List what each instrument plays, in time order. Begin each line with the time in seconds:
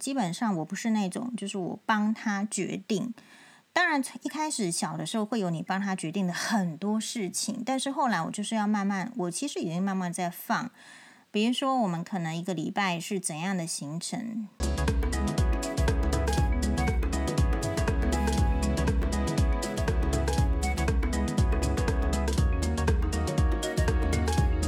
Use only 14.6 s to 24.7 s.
Already playing: sub bass C#2, string section C#3 E3 G#3 B3 E4, tine electric piano B3 E4 G#4 C#5
14.63 closed hi-hat, low bongo, muted conga, high conga, shaker
14.77 sub bass C#2, tine electric piano B3 E4 G#4 C#5, closed hi-hat, low conga, shaker
14.88 marimba C#4, kick, cross-stick, closed hi-hat, low bongo, muted conga, high conga, shaker
15.03 marimba B3, high bongo
15.13 sub bass C#2, marimba G#3, tine electric piano B3 E4 G#4 D#5, closed hi-hat, high conga, shaker
15.27 closed hi-hat, low bongo, muted conga, low conga, shaker
15.38 sub bass C#2, tine electric piano B3 E4 G#4 C#5, marimba F#4, kick, closed hi-hat, shaker
15.53 marimba C#4, low bongo, muted conga
15.63 marimba C#4, flute E5, closed hi-hat, shaker
15.77 sub bass C#2, tine electric piano B3 E4 G#4 C#5, marimba B4, flute E5, kick, closed hi-hat, low bongo, muted conga, low conga, shaker
15.88 marimba C#4, kick, cross-stick, closed hi-hat, shaker
16.03 sub bass C#2, high bongo, muted conga
16.13 tine electric piano B3 E4 G#4 E5, closed hi-hat, mid tom, high bongo, low bongo, shaker
16.28 flute G#5, cross-stick, closed hi-hat, shaker
16.33 closed hi-hat
16.37 sub bass C#2, tine electric piano B3 E4 G#4 C#5, marimba C#4, kick, closed hi-hat, mid tom, low bongo, muted conga, shaker
16.53 marimba B3
16.63 marimba G#3, closed hi-hat, low bongo, muted conga, high conga, shaker
16.77 sub bass C#2, tine electric piano B3 E4 G#4 C#5, flute F#5, closed hi-hat, low conga, shaker
16.87 marimba F#4, kick, cross-stick, closed hi-hat, muted conga, high conga, shaker
17.02 marimba C#4, high bongo, low bongo
17.13 sub bass C#2, tine electric piano B3 E4 G#4 D#5, marimba C#4, closed hi-hat, high conga, shaker
17.27 marimba B4, closed hi-hat, low bongo, muted conga, low conga, shaker
17.38 sub bass C#2, tine electric piano B3 E4 G#4 C#5, marimba C#4, kick, closed hi-hat, mid tom, shaker
17.52 high bongo, low bongo, muted conga
17.63 flute E5, closed hi-hat, mid tom, shaker
17.77 sub bass C#2, tine electric piano B3 E4 G#4 C#5, kick, closed hi-hat, high bongo, muted conga, shaker
17.88 marimba C#4, kick, cross-stick, closed hi-hat, low bongo, shaker
18.02 sub bass C#2, marimba B3, high bongo, muted conga
18.12 marimba G#3, tine electric piano B3 E4 G#4 E5, flute G#5, closed hi-hat, low bongo, high conga, shaker
18.27 cross-stick, closed hi-hat, shaker
18.33 closed hi-hat
18.38 sub bass C#2, tine electric piano B3 E4 G#4 C#5, marimba F#4, kick, closed hi-hat, mid tom, low bongo, muted conga, shaker
18.53 marimba C#4
18.63 marimba C#4, closed hi-hat, muted conga, high conga, shaker
18.77 sub bass C#2, tine electric piano B3 E4 G#4 C#5, marimba B4, closed hi-hat, low bongo, low conga, shaker
18.87 marimba C#4, kick, cross-stick, closed hi-hat, muted conga, high conga, shaker
19.02 high bongo, low bongo
19.12 sub bass C#2, tine electric piano B3 E4 G#4 D#5, closed hi-hat, high conga, shaker
19.27 closed hi-hat, low bongo, muted conga, low conga, shaker
19.37 sub bass C#2, tine electric piano B3 E4 G#4 C#5, marimba C#4, kick, closed hi-hat, shaker
19.52 marimba B3, muted conga
19.63 marimba G#3, flute E5, closed hi-hat, low bongo, shaker
19.77 sub bass C#2, tine electric piano B3 E4 G#4 C#5, flute E5, kick, closed hi-hat, muted conga, low conga, shaker
19.88 marimba F#4, kick, cross-stick, closed hi-hat, low bongo, shaker
20.02 sub bass C#2, marimba C#4, high bongo, muted conga
20.13 tine electric piano B3 E4 G#4 E5, marimba C#4, closed hi-hat, mid tom, high bongo, low bongo, shaker
20.27 marimba B4, flute G#5, cross-stick, closed hi-hat, shaker
20.33 closed hi-hat
20.38 sub bass C#2, tine electric piano B3 E4 G#4 C#5, marimba C#4, kick, closed hi-hat, mid tom, muted conga, shaker
20.53 low bongo
20.62 flute F#5, closed hi-hat, muted conga, high conga, shaker
20.77 sub bass C#2, tine electric piano B3 E4 G#4 C#5, flute F#5, closed hi-hat, low bongo, low conga, shaker
20.88 marimba C#4, kick, cross-stick, closed hi-hat, muted conga, high conga, shaker
21.03 marimba B3, high bongo, low bongo
21.12 sub bass C#2, marimba G#3, tine electric piano B3 E4 G#4 D#5, closed hi-hat, high conga, shaker
21.28 closed hi-hat, muted conga, low conga, shaker
21.37 sub bass C#2, tine electric piano B3 E4 G#4 C#5, marimba F#4, kick, closed hi-hat, mid tom, low bongo, shaker
21.52 marimba C#4, high bongo, muted conga
21.62 marimba C#4, closed hi-hat, mid tom, low bongo, shaker
21.77 sub bass C#2, tine electric piano B3 E4 G#4 C#5, marimba B4, kick, closed hi-hat, high bongo, muted conga, shaker
21.87 marimba C#4, kick, cross-stick, closed hi-hat, low bongo, shaker
22.02 sub bass C#2, high bongo, muted conga
22.13 tine electric piano B3 E4 G#4 E5, closed hi-hat, high conga, shaker
22.28 cross-stick, closed hi-hat, low bongo, shaker
22.33 closed hi-hat
22.37 sub bass D#2, string section D#3 F#3 A#3 C#4 F#4, tine electric piano A#3 D#4 F#4 C#5, marimba D#4, kick, closed hi-hat, mid tom, low bongo, muted conga, shaker
22.53 marimba C#4
22.62 marimba A#3, closed hi-hat, low bongo, muted conga, high conga, shaker
22.77 sub bass D#2, tine electric piano A#3 D#4 F#4 C#5, closed hi-hat, low conga, shaker
22.87 marimba G#4, kick, cross-stick, closed hi-hat, low bongo, muted conga, high conga, shaker
23.02 marimba D#4, high bongo
23.13 sub bass D#2, tine electric piano A#3 D#4 F#4 D#5, marimba D#4, closed hi-hat, high conga, shaker
23.27 marimba C#5, closed hi-hat, low bongo, muted conga, low conga, shaker
23.38 sub bass D#2, tine electric piano A#3 D#4 F#4 C#5, marimba D#4, kick, closed hi-hat, shaker
23.52 low bongo, muted conga
23.63 marimba F#4, flute D#5, closed hi-hat, shaker
23.77 sub bass D#2, tine electric piano A#3 D#4 F#4 C#5, flute D#5, kick, closed hi-hat, low bongo, muted conga, low conga, shaker
23.88 marimba D#4, kick, cross-stick, closed hi-hat, shaker
24.02 sub bass D#2, marimba C#4, high bongo, muted conga
24.12 tine electric piano A#3 D#4 F#4 F#5, marimba A#3, closed hi-hat, mid tom, high bongo, low bongo, shaker
24.27 flute G#5, cross-stick, closed hi-hat, shaker
24.32 closed hi-hat
24.37 sub bass D#2, tine electric piano A#3 D#4 F#4 C#5, marimba G#4, kick, closed hi-hat, mid tom, low bongo, muted conga, shaker
24.53 marimba D#4
24.62 marimba D#4, closed hi-hat, low bongo, muted conga, high conga, shaker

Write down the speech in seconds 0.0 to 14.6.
基本上我不是那种，就是我帮他决定。当然，一开始小的时候会有你帮他决定的很多事情，但是后来我就是要慢慢，我其实已经慢慢在放。比如说，我们可能一个礼拜是怎样的行程？